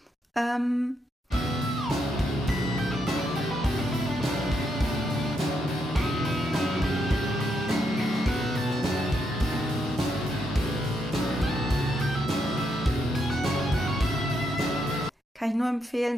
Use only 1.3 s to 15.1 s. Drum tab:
HH |o-o-o-o-o-o-o-o-|o-o-o-o-o-o-o-o-|o-o-o-o-o-o-o-o-|o-o-o-o-o-o-o-o-|
SD |----o-------o---|----o-------o---|----o-------o--o|---oo-------o---|
BD |o-----o-o-------|o-----o-o-------|o-----o-o-------|o-----o-o-------|

HH |o-o-o-o-o-o-o-o-|o-o-o-o-o-o-o-o-|
SD |----o-------o---|---oo-------o--o|
BD |o-----o-o-------|o-----o-o-------|